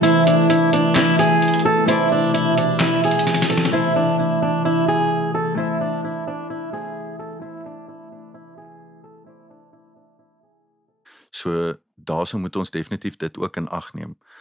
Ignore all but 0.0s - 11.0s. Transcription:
Already playing: C3 E3 A3 E4 A4
0.01 A3 E4 C5, closed hi-hat
0.06 E5
0.27 D4, closed hi-hat
0.50 E4, closed hi-hat
0.73 D4, closed hi-hat
0.95 E4, snare, clap, closed hi-hat
1.19 G#4, closed hi-hat
1.42 closed hi-hat
1.48 closed hi-hat
1.54 closed hi-hat
1.59 closed hi-hat
1.65 A4
1.86 B2 A3 E4 C5, closed hi-hat
1.91 D5
2.12 D4
2.34 E4, closed hi-hat
2.57 D4, closed hi-hat
2.80 E4, snare, clap, closed hi-hat
3.04 G#4, closed hi-hat
3.11 closed hi-hat
3.19 closed hi-hat
3.27 snare, closed hi-hat
3.34 snare, closed hi-hat
3.42 snare, closed hi-hat
3.50 A4, snare, closed hi-hat
3.58 snare
3.65 snare
3.70 A3 E4 C5
3.75 E5
3.96 D4
4.19 E4
4.42 D4
4.65 E4
4.88 G#4
5.34 A4
5.55 A3 E4 A4 C5
5.60 E5
5.81 D4
6.04 E4
6.27 D4
6.50 E4
6.72 A3 E4 G#4 C5 E5
7.19 A4
7.39 C3 E3 A3 E4 C5
7.45 E5
7.66 D4
7.88 E4
8.12 D4
8.34 E4
8.58 G#4
9.04 A4
9.24 A3 E4 C5
9.29 D5
9.50 D4
9.73 E4
9.96 D4
10.19 E4
10.43 G#4
10.88 A4

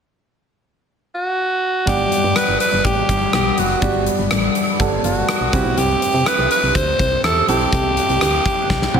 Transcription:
1.15 F#4
1.86 G1 G3 B3 D4 G4 F#5 B5 D6, kick, closed hi-hat
2.12 closed hi-hat
2.24 G2
2.36 B4, cross-stick, closed hi-hat
2.49 G1
2.60 B4, closed hi-hat
2.73 G1
2.85 A1 G4, kick, closed hi-hat
3.09 G1, kick, closed hi-hat
3.33 B1 G4, cross-stick, closed hi-hat
3.58 F#1 F#4, closed hi-hat
3.81 G1 G3 B3 D4 G4, kick, closed hi-hat
4.06 closed hi-hat
4.19 G1
4.31 A1, cross-stick, closed hi-hat
4.55 closed hi-hat
4.79 G1 G3 B3 D4 A4, kick, closed hi-hat
5.04 G1 F#4, closed hi-hat
5.28 cross-stick, closed hi-hat
5.41 B1
5.52 C2 G3 C4 E4 G4 E5 C6 E6, kick, closed hi-hat
5.65 B1
5.78 C2 G4, closed hi-hat
6.02 closed hi-hat
6.14 C3
6.26 B4, cross-stick, closed hi-hat
6.38 C2
6.51 B4, closed hi-hat
6.63 C2
6.75 D2 C5, kick, closed hi-hat
6.99 C2, kick, closed hi-hat
7.24 E2 A4, cross-stick, closed hi-hat
7.47 B1 G3 C4 E4 G4 A4 F#6, closed hi-hat
7.72 C2, kick, closed hi-hat
7.97 closed hi-hat
8.09 C2, closed hi-hat
8.21 D2, cross-stick, closed hi-hat
8.45 kick, closed hi-hat
8.70 C2, kick, snare
8.82 snare
8.94 C2 G3 C4 E4 F#5, high tom

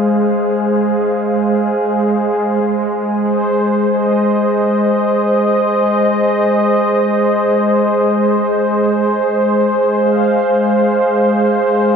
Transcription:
Already playing: G#3 G#4 C5 F5
2.60 G#3
2.93 G#4
3.21 C5
3.90 D#5
9.99 F5

